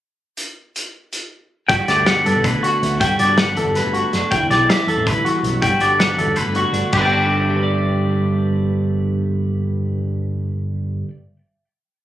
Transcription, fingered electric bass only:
1.70 1.77 G1 medium
1.89 2.05 D2 medium
2.26 2.34 G2 medium
2.36 2.52 B1 medium
2.83 3.03 D2 medium
3.01 3.09 G1 medium
3.19 3.53 G1 medium
3.57 3.65 E2 medium
3.67 3.83 G1 medium
3.85 4.01 G1 medium
4.13 4.21 F#1 medium
4.32 4.40 E1 medium
4.50 4.66 B1 medium
4.87 4.96 E2 medium
4.97 5.13 A1 medium
5.43 5.65 B1 medium
5.63 5.71 G1 medium
5.80 6.14 G1 medium
6.17 6.26 E2 medium
6.26 6.44 G1 medium
6.46 6.63 G1 medium
6.72 6.82 G1 medium
6.93 11.02 G1 medium

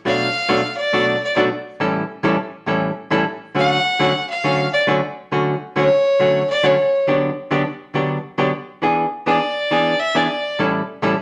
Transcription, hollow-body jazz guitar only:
0.05 0.27 B2 medium
0.05 0.27 F#3 medium
0.05 0.28 A3 medium
0.05 0.28 D4 medium
0.05 0.28 F#4 medium
0.48 0.61 B2 medium
0.48 0.61 F#3 medium
0.48 0.61 A3 medium
0.48 0.61 D4 medium
0.48 0.61 F#4 medium
0.93 1.15 B2 medium
0.93 1.15 F#3 medium
0.93 1.15 A3 medium
0.93 1.16 D4 medium
0.93 1.16 F#4 medium
1.36 1.48 B2 medium
1.36 1.48 F#3 medium
1.36 1.49 A3 medium
1.36 1.49 D4 medium
1.36 1.49 F#4 medium
1.80 2.03 A2 medium
1.80 2.03 E3 medium
1.80 2.03 G3 medium
1.80 2.03 C#4 medium
1.80 2.03 E4 medium
1.80 2.03 A4 medium
2.23 2.36 A2 medium
2.23 2.36 E3 medium
2.23 2.36 G3 medium
2.23 2.36 C#4 medium
2.23 2.36 E4 medium
2.23 2.36 A4 medium
2.66 2.90 A2 medium
2.66 2.90 E3 medium
2.66 2.90 G3 medium
2.66 2.91 C#4 medium
2.66 2.90 E4 medium
2.66 2.91 A4 medium
3.10 3.23 A2 medium
3.10 3.23 E3 medium
3.10 3.24 G3 medium
3.10 3.24 C#4 medium
3.10 3.24 E4 medium
3.10 3.24 A4 loud
3.55 3.78 D3 medium
3.55 3.78 F#3 medium
3.55 3.78 A3 medium
3.55 3.78 C#4 medium
3.55 3.78 F#4 medium
3.99 4.12 D3 medium
3.99 4.12 F#3 medium
3.99 4.12 A3 medium
3.99 4.12 C#4 medium
3.99 4.12 F#4 medium
4.44 4.66 D3 medium
4.44 4.66 F#3 medium
4.44 4.67 A3 medium
4.44 4.67 C#4 medium
4.44 4.67 F#4 medium
4.87 4.99 D3 medium
4.87 4.99 F#3 medium
4.87 5.00 A3 medium
4.87 5.00 C#4 medium
4.87 5.00 F#4 medium
5.32 5.54 D3 medium
5.32 5.54 F#3 medium
5.32 5.54 A3 medium
5.32 5.54 C#4 medium
5.32 5.55 F#4 medium
5.76 5.88 D3 medium
5.76 5.88 F#3 medium
5.76 5.88 A3 medium
5.76 5.88 C#4 medium
5.76 5.88 F#4 medium
6.20 6.42 D3 medium
6.20 6.42 F#3 medium
6.20 6.42 A3 medium
6.20 6.42 C#4 medium
6.20 6.42 F#4 medium
6.63 6.75 D3 medium
6.63 6.75 F#3 medium
6.63 6.75 A3 medium
6.63 6.76 C#4 medium
6.63 6.76 F#4 medium
7.07 7.30 D3 medium
7.07 7.30 F#3 medium
7.07 7.30 B3 medium
7.07 7.30 D4 medium
7.07 7.30 G4 medium
7.51 7.63 D3 medium
7.51 7.63 F#3 medium
7.51 7.63 B3 medium
7.51 7.63 D4 medium
7.51 7.63 G4 medium
7.94 8.17 D3 medium
7.94 8.17 F#3 medium
7.94 8.17 B3 medium
7.94 8.18 D4 medium
7.94 8.18 G4 medium
8.38 8.50 D3 medium
8.38 8.50 F#3 medium
8.38 8.50 B3 medium
8.38 8.51 D4 medium
8.38 8.51 G4 medium
8.82 9.05 E3 medium
8.82 9.05 B3 medium
8.82 9.05 D4 medium
8.82 9.05 G#4 medium
9.26 9.38 E3 medium
9.26 9.39 B3 medium
9.26 9.39 D4 medium
9.26 9.39 G#4 medium
9.71 9.93 E3 medium
9.71 9.93 B3 medium
9.71 9.94 D4 medium
9.71 9.94 G#4 medium
10.15 10.26 E3 medium
10.15 10.27 B3 medium
10.15 10.27 D4 medium
10.15 10.27 G#4 medium
10.59 10.81 A2 medium
10.59 10.81 E3 medium
10.59 10.81 G3 medium
10.59 10.81 C#4 medium
10.59 10.82 E4 medium
10.59 10.82 A4 medium
11.02 11.14 A2 medium
11.02 11.14 E3 medium
11.02 11.14 G3 medium
11.02 11.15 C#4 medium
11.02 11.15 E4 medium
11.02 11.15 A4 medium

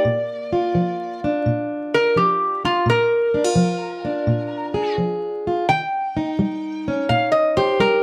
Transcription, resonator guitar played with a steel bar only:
0.00 1.20 D5 medium
1.94 2.17 A#4 medium
2.17 2.62 G4 medium
2.65 2.87 F4 medium
2.90 4.95 A#4 loud
5.69 7.05 G5 loud
7.09 7.31 F5 medium
7.32 7.54 D#5 medium
7.57 7.79 C5 medium
7.80 8.02 A#4 medium

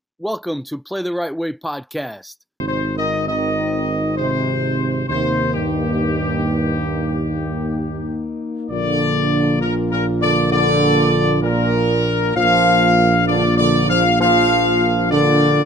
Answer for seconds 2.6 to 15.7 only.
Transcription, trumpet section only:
2.67 2.95 C5 medium
2.97 3.26 D#5 medium
3.28 4.14 D#5 medium
4.17 5.04 C5 medium
5.08 5.51 C5 medium
5.54 8.21 G4 medium
8.70 9.57 D5 loud
9.61 9.75 A#4 medium
9.91 10.05 A#4 loud
10.22 10.49 D5 loud
10.51 11.38 D5 loud
11.42 12.36 A#4 loud
12.36 13.24 F5 loud
13.27 13.57 D5 loud
13.58 13.86 D5 loud
13.90 14.18 F5 loud
14.20 15.07 F5 loud
15.11 15.65 D5 loud

